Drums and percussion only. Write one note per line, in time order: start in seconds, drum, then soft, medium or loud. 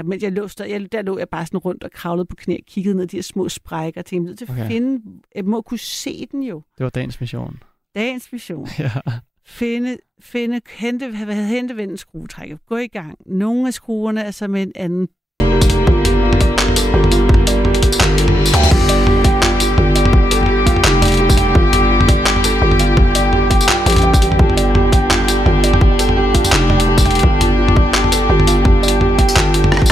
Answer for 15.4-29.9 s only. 15.61 kick loud
15.61 tambourine medium
15.70 closed hi-hat medium
15.70 mid tom medium
15.87 kick loud
16.05 closed hi-hat medium
16.05 mid tom medium
16.33 mid tom medium
16.41 kick loud
16.41 closed hi-hat medium
16.59 clap loud
16.68 mid tom medium
16.76 closed hi-hat medium
16.76 tambourine medium
17.04 mid tom medium
17.12 closed hi-hat medium
17.12 tambourine soft
17.29 kick loud
17.34 mid tom medium
17.47 closed hi-hat medium
17.47 tambourine soft
17.65 mid tom medium
17.75 closed hi-hat soft
17.83 kick medium
17.83 closed hi-hat medium
17.92 tambourine medium
18.00 clap loud
18.00 mid tom medium
18.18 closed hi-hat medium
18.28 mid tom medium
18.46 tambourine medium
18.54 closed hi-hat medium
18.63 mid tom medium
18.63 tambourine soft
18.71 kick loud
18.71 crash medium
18.81 mid tom medium
18.89 closed hi-hat medium
19.07 mid tom medium
19.24 kick loud
19.24 closed hi-hat medium
19.43 clap loud
19.43 mid tom medium
19.60 closed hi-hat medium
19.60 tambourine medium
19.78 mid tom medium
19.96 closed hi-hat medium
19.96 tambourine soft
20.05 mid tom medium
20.13 kick loud
20.31 closed hi-hat medium
20.31 tambourine soft
20.41 mid tom soft
20.43 mid tom soft
20.46 mid tom soft
20.66 kick medium
20.66 closed hi-hat medium
20.76 mid tom medium
20.84 clap loud
21.02 closed hi-hat medium
21.02 mid tom medium
21.05 closed hi-hat medium
21.08 closed hi-hat medium
21.12 closed hi-hat soft
21.14 closed hi-hat soft
21.17 closed hi-hat soft
21.29 kick loud
21.29 tambourine medium
21.37 closed hi-hat medium
21.37 mid tom medium
21.55 kick loud
21.73 closed hi-hat medium
21.73 mid tom medium
22.01 mid tom medium
22.08 kick loud
22.08 closed hi-hat medium
22.26 clap loud
22.36 mid tom medium
22.44 closed hi-hat medium
22.44 tambourine medium
22.71 mid tom medium
22.79 closed hi-hat medium
22.79 tambourine soft
22.97 kick loud
22.97 mid tom medium
23.15 closed hi-hat medium
23.15 tambourine soft
23.33 mid tom soft
23.51 kick medium
23.51 closed hi-hat medium
23.61 tambourine medium
23.69 clap loud
23.69 mid tom medium
23.86 closed hi-hat medium
23.90 closed hi-hat medium
23.92 closed hi-hat soft
23.96 closed hi-hat soft
23.96 mid tom medium
23.98 closed hi-hat soft
24.02 closed hi-hat soft
24.14 kick loud
24.14 tambourine medium
24.22 closed hi-hat medium
24.32 mid tom medium
24.39 kick loud
24.50 mid tom soft
24.58 closed hi-hat medium
24.75 mid tom medium
24.93 kick loud
24.93 closed hi-hat medium
25.11 clap loud
25.11 mid tom medium
25.28 closed hi-hat medium
25.28 tambourine medium
25.46 mid tom medium
25.64 closed hi-hat medium
25.64 tambourine soft
25.74 mid tom medium
25.81 kick loud
25.99 closed hi-hat medium
25.99 tambourine soft
26.09 mid tom medium
26.35 kick medium
26.35 closed hi-hat medium
26.44 mid tom medium
26.44 tambourine medium
26.52 clap loud
26.70 mid tom medium
26.80 closed hi-hat medium
26.98 kick loud
26.98 tambourine medium
27.05 closed hi-hat soft
27.05 mid tom medium
27.11 closed hi-hat soft
27.15 closed hi-hat soft
27.19 kick loud
27.19 closed hi-hat medium
27.41 closed hi-hat medium
27.41 mid tom medium
27.68 mid tom medium
27.76 kick loud
27.94 clap loud
28.04 mid tom medium
28.12 closed hi-hat medium
28.12 tambourine medium
28.40 mid tom medium
28.47 closed hi-hat medium
28.47 tambourine soft
28.65 kick loud
28.65 mid tom medium
28.83 tambourine soft
28.88 closed hi-hat medium
29.01 mid tom medium
29.18 kick medium
29.18 closed hi-hat medium
29.29 tambourine medium
29.36 clap loud
29.36 mid tom medium
29.54 closed hi-hat medium
29.64 mid tom medium
29.72 cross-stick medium
29.77 cross-stick medium
29.82 kick loud
29.86 tambourine medium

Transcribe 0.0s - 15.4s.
Men jeg lå, stadig- jeg, der lå jeg bare sådan rundt og kravlede på knæ, kiggede ned i de her små sprækker, til jeg til at Okay. finde, jeg må kunne se den jo. Det var dagens mission. Dagens mission. Ja. Finde, finde, hente, hente vendens skruetrækker. Gå i gang. Nogle af skruerne er så med en anden,